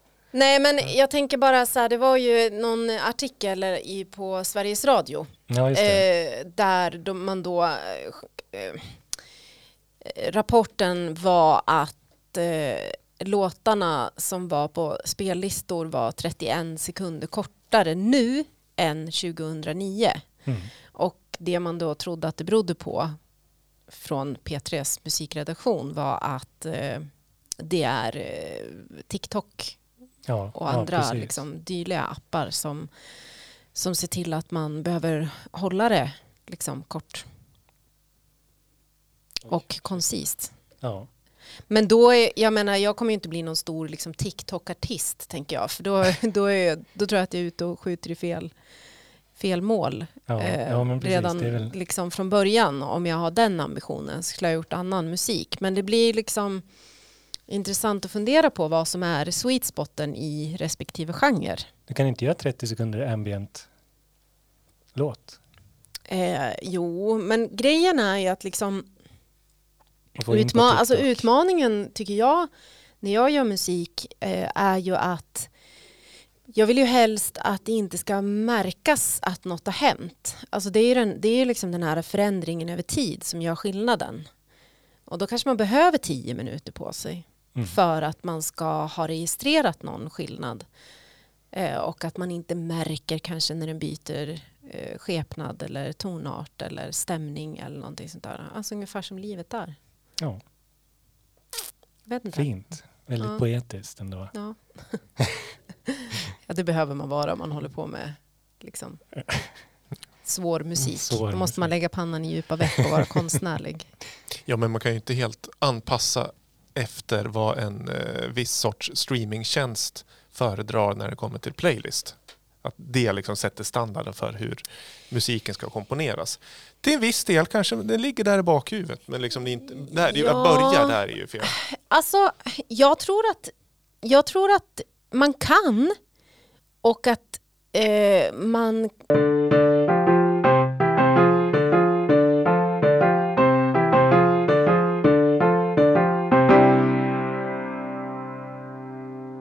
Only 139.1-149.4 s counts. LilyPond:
\new Staff \with { instrumentName = "Grand piano" } { \time 4/4 \key c \major \tempo 4 = 163 <d d' d''>4 <d d' d''>4 <f f' g'>8 <f f' g'>4 <c c' c''>8 | r8 <e e' g'>8 <c c' c''>8 <f f' aes'>4 <d d' d''>8 <f f' aes'>4 | <d d' d''>4 <f f' a'>4 <d d' d''>8 <f f' g'>4 <c c' c''>8~ | <c c' c''>8 <e e' g'>8 <c c' c''>8 <f f' aes'>4 <d d' d''>8 <f f' aes'>4 |
<d d' d''>4 <f f' a'>4 <d d' d''>8 <f f' g'>4 <c c' c''>8 | <c g c' d' e' g'>1~ | <c g c' d' e' g'>1 | }